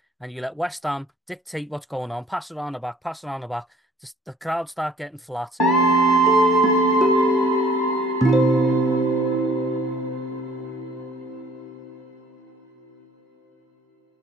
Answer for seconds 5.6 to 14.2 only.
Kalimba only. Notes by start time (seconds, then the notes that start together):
Already playing: F3 C4
6.26 A4
6.63 C4
7.01 G4
8.21 C3 C4
8.25 E4 G4
8.33 C5